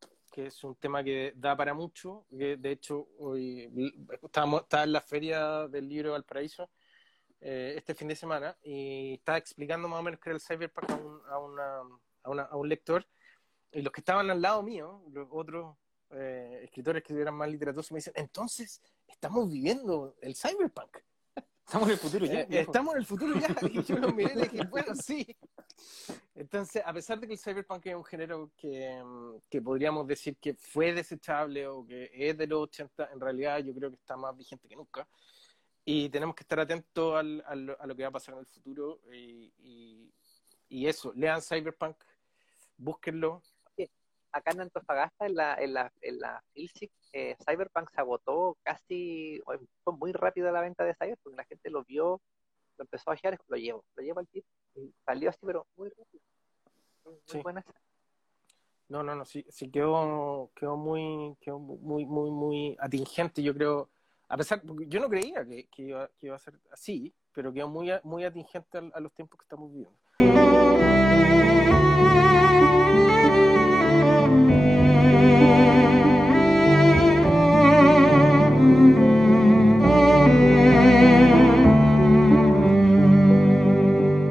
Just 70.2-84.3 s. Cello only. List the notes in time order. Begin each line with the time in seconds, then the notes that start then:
Already playing: B3
70.35 D4
70.79 E4
71.71 F#4
72.86 G4
73.08 A4
73.32 G4
73.56 F#4
73.81 E4
74.02 D4
74.26 C4
74.49 B3
76.33 E4
77.23 D4
78.52 C4
78.97 A3
79.83 D4
80.26 B3
81.64 A3
82.61 G3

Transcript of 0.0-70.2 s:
que es un tema que da para mucho. Que de hecho, hoy estábamos, estaba en la feria del libro Valparaíso eh, este fin de semana y estaba explicando más o menos qué era el Cyberpunk a un, a, una, a un lector. Y los que estaban al lado mío, los otros eh, escritores que eran más literaturosos, me dicen: Entonces, estamos viviendo el Cyberpunk. Estamos en el futuro ya. Eh, estamos en el futuro ya. Y yo lo miré y dije, bueno, sí. Entonces, a pesar de que el cyberpunk es un género que, que, podríamos decir que fue desechable o que es de los 80, en realidad yo creo que está más vigente que nunca. Y tenemos que estar atentos al, al, a lo que va a pasar en el futuro. Y, y, y eso, lean cyberpunk, búsquenlo, acá en Antofagasta, en la, en la, en la Filsic, eh, Cyberpunk se agotó casi, fue muy rápido la venta de Cyberpunk, la gente lo vio, lo empezó a hallar, lo llevo, lo llevo al kit, y salió así, pero muy rápido. Muy sí. buena. No, no, no, sí, sí quedó, quedó muy, quedó muy, muy, muy atingente, yo creo, a pesar, yo no creía que, que, iba, que iba a ser así, pero quedó muy, muy atingente a, a los tiempos que estamos viviendo.